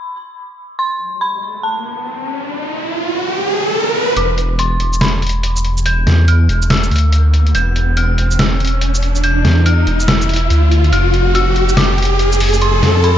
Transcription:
Already playing: B5
0.79 C6, riser
1.21 B5
1.63 A5
4.17 E1 D6, closed hi-hat, riser
4.38 closed hi-hat
4.59 C6, closed hi-hat
4.80 E1, closed hi-hat
4.93 shaker
5.01 B5, snare, closed hi-hat
5.22 closed hi-hat
5.27 closed hi-hat
5.29 closed hi-hat
5.43 closed hi-hat
5.56 shaker
5.65 closed hi-hat
5.77 shaker
5.86 G6, closed hi-hat
6.07 E2, snare, closed hi-hat
6.28 F6, closed hi-hat
6.49 E1, closed hi-hat
6.62 shaker
6.70 E6, snare, closed hi-hat
6.83 shaker
6.91 D2, closed hi-hat
6.96 closed hi-hat
6.98 closed hi-hat
7.12 closed hi-hat
7.34 closed hi-hat
7.47 closed hi-hat
7.55 E1 G6, closed hi-hat
7.76 closed hi-hat
7.97 F6, closed hi-hat
8.18 E1, closed hi-hat
8.31 shaker
8.39 E6, snare, closed hi-hat
8.60 closed hi-hat
8.65 closed hi-hat
8.67 closed hi-hat
8.81 closed hi-hat
8.94 shaker
9.03 closed hi-hat
9.15 shaker
9.24 G6, closed hi-hat
9.45 E2, snare, closed hi-hat
9.66 F6, closed hi-hat
9.87 E1, closed hi-hat
10.00 shaker
10.08 E6, snare, closed hi-hat
10.21 shaker
10.29 closed hi-hat
10.34 closed hi-hat
10.36 closed hi-hat
10.50 D2, closed hi-hat
10.71 closed hi-hat
10.84 closed hi-hat
10.93 F1 F6, closed hi-hat
11.14 closed hi-hat
11.35 E6, closed hi-hat
11.56 F1, closed hi-hat
11.69 shaker
11.77 D6, snare, closed hi-hat
11.98 closed hi-hat
12.02 closed hi-hat
12.05 closed hi-hat
12.19 closed hi-hat
12.32 shaker
12.40 open hi-hat
12.53 shaker
12.62 C6, closed hi-hat
12.83 F2, snare, closed hi-hat
13.04 B5, closed hi-hat

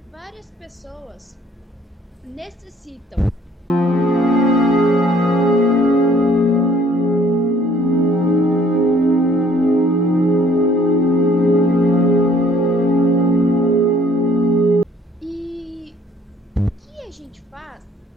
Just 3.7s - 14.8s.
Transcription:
Already playing: F3
3.72 A#3 C#4 G#4
7.38 F3 C4 D#4 G#4
11.05 A#3 C#4
14.71 C4 D#4

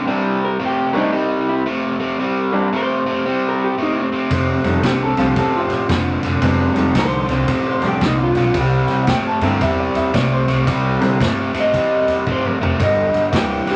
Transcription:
0.06 C3 E3 G3 A#3 C4 D4
0.45 A#4
0.60 C3 A3
0.65 G4
0.93 C3 E3 G3 A3 A#3 C4 D4
0.97 D#4
1.12 C3 G3
1.49 E4
1.66 C3 A3
1.99 C3 A3
2.19 C3 G3
2.52 E3 G3 A#3 C4 D4
2.73 C3 A3 C5
3.06 C3 A3
3.26 C3 G3
3.49 A#4
3.64 G4
3.78 C3 A3
3.82 D#4
4.00 C4
4.12 C3 A3
4.31 F1 F2 C3, kick, snare, ride
4.64 F1 F3 G3 A3 C4 D#4, snare, ride
4.83 C2 F2 D3 G4, kick, snare, ride
5.03 A4
5.17 C2 F2 D3 F3 G3 A3 C4 F4, snare, ride
5.21 G4
5.36 A1 F2 C3 A4, kick, snare, ride
5.56 C4 F4
5.70 A1, snare, ride
5.89 F1 F2 D3, kick, snare, ride
6.23 F1 F2 D3, snare, ride
6.42 F1 F2 C3 E3 F#3 G#3 B3 D4, kick, snare, ride
6.76 F1 F3 G3 A3 C4 D#4, snare, ride
6.95 C2 F2 D3, kick, snare, ride
6.99 C5
7.28 C2 F2 D3, snare, ride
7.48 A1 F2 C3, kick, snare, ride
7.70 C5
7.82 A1 F3 G3 A3 C4 D4, snare, ride
7.87 G4
8.01 C2 F2 D3 D#4, kick, snare, ride
8.22 F4
8.35 B1 F2 D3, snare, ride
8.54 C2 C3 G3, kick, snare, ride
8.88 C2, snare, ride
9.03 F#5, ride
9.07 G2 C3 A3 G5, kick, snare
9.27 A5
9.41 G2 C3 D3 G3 A3 A#3 C4 E4, snare, ride
9.46 G5
9.61 E2 C3 G3 E5, kick, snare, ride
9.79 D5
9.94 E2 E5, snare, ride
10.13 C2 C3 A3 D5, kick, snare, ride
10.33 C5
10.47 C2 C3 A3, snare, ride
10.67 C2 C3 G3, kick, snare, ride
11.00 C2 D3 G3 A#3 C4 E4, snare, ride
11.20 G2 C3 A3, kick, snare, ride
11.53 G2 C3 A3, snare, ride
11.60 D#5
11.73 E2 C3 G3, kick, snare, ride
12.07 E2, snare, ride
12.27 G2 C3 A3, kick
12.32 C5
12.45 A#4, mid tom
12.59 F1 C3 A3, floor tom
12.79 G1 G2 D3 D#5, kick, snare, ride
13.13 G1, snare, ride
13.32 D2 G2 E3, kick, snare, ride
13.37 G4
13.66 D2 G2 E3, snare, ride
13.71 G4

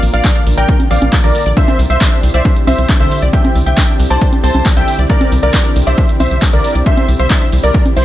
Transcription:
Already playing: D3 A#3 F4 A#4
0.03 A#1, open hi-hat, shaker
0.14 A#1 D5 F5, closed hi-hat, shaker
0.24 D4, kick, clap, closed hi-hat, shaker
0.36 D4, closed hi-hat
0.46 A#1, open hi-hat, shaker
0.57 A#1 A#4 D5 G5, closed hi-hat, shaker
0.69 D4, kick, closed hi-hat, shaker
0.80 closed hi-hat, high conga
0.91 A#1 C4 D5 F5, open hi-hat, shaker
1.02 A#1, closed hi-hat, high conga, shaker
1.13 D4, kick, clap, closed hi-hat, shaker
1.24 A#1 D3 A#4 D5, closed hi-hat
1.35 open hi-hat, shaker
1.46 A#1 D5, closed hi-hat, shaker
1.57 D3 C4 D4 E4 G4 C5 E5, kick, closed hi-hat, shaker
1.68 C4, closed hi-hat, high conga
1.79 C2, open hi-hat, shaker
1.90 C2 C5 E5, closed hi-hat, shaker
2.01 D4, kick, clap, closed hi-hat, shaker
2.12 D4, closed hi-hat
2.23 C2, open hi-hat, shaker
2.34 C2 C5 D5 E5, closed hi-hat, shaker
2.45 D4, kick, closed hi-hat, shaker
2.56 closed hi-hat
2.67 C2 C4 C5 E5, open hi-hat, high conga, shaker
2.78 C2, closed hi-hat, shaker
2.89 D4, kick, clap, closed hi-hat, shaker
3.00 C2 D3 C5 E5, closed hi-hat
3.11 open hi-hat, shaker
3.22 C2 D5, closed hi-hat, shaker
3.33 D4 E5 G5, kick, closed hi-hat, shaker
3.44 C4, closed hi-hat, high conga
3.56 C2, open hi-hat, shaker
3.66 C2 E5 G5, closed hi-hat, shaker
3.77 D4, kick, clap, closed hi-hat, shaker
3.89 D4, closed hi-hat
3.99 C2, open hi-hat, shaker
4.10 C2 C5 D5 A5, closed hi-hat, shaker
4.22 D4, kick, closed hi-hat, shaker
4.33 closed hi-hat, high conga
4.44 C2 C4 C5 A5, open hi-hat, shaker
4.55 C2, closed hi-hat, high conga, shaker
4.66 D4, kick, clap, closed hi-hat, shaker
4.77 C2 D3 E5 G5, closed hi-hat
4.88 open hi-hat, shaker
4.99 C2 D5, closed hi-hat, shaker
5.10 D4 A#4 D5, kick, closed hi-hat, shaker
5.21 C4, closed hi-hat, high conga
5.32 C2, open hi-hat, shaker
5.43 C2 A#4 D5, closed hi-hat, shaker
5.54 D4, kick, clap, closed hi-hat, shaker
5.65 D4, closed hi-hat
5.76 C2, open hi-hat, shaker
5.87 C2 C5 D5 E5, closed hi-hat, shaker
5.98 D4, kick, closed hi-hat, shaker
6.09 closed hi-hat
6.20 C2 C4 C5 E5, open hi-hat, high conga, shaker
6.31 C2, closed hi-hat, shaker
6.42 D4, kick, clap, closed hi-hat, shaker
6.53 C2 D3 A#4 D5, closed hi-hat
6.64 open hi-hat, shaker
6.75 C2 D5, closed hi-hat, shaker
6.86 D4 C5 E5, kick, closed hi-hat, shaker
6.97 C4, closed hi-hat, high conga
7.08 C2, open hi-hat, shaker
7.19 C2 C5 E5, closed hi-hat, shaker
7.30 D4, kick, clap, closed hi-hat, shaker
7.41 D4, closed hi-hat
7.52 C2, open hi-hat, shaker
7.63 C2 A#4 D5, closed hi-hat, shaker
7.74 D4, kick, closed hi-hat, shaker
7.86 closed hi-hat, high conga
7.96 C2 C4 E4 C5, open hi-hat, shaker

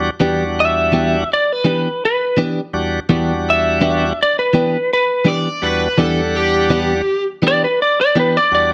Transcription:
Already playing: E2 G3 D4 F#4
0.20 E2 E3 G3 B3 D4 F#4 G4
0.60 E5
0.92 E3 B3 D4 G4
1.33 D5
1.52 B4
1.64 E3 B3 D4 G4
2.05 B4
2.37 E3 B3 D4 G4
2.73 E2 G3 D4 F#4
3.09 E2 E3 G3 B3 D4 F#4 G4
3.50 E5
3.81 E3 B3 D4 G4
4.23 D5
4.39 B4
4.53 E3 B3 D4 G4
4.93 B4
5.25 E3 B3 D4 G4 D5
5.62 E2 G3 D4 F#4 B4
5.98 E2 E3 G3 B3 D4 G4 A4 F#5
6.36 G4
6.70 E3 B3 D4 G4
7.42 E3 B3 D4 G4
7.48 D5
7.64 B4
7.82 D5
8.01 D5
8.15 E3 B3 D4 G4
8.19 B4
8.37 D5
8.51 E2 G3 D4 F#4 D5

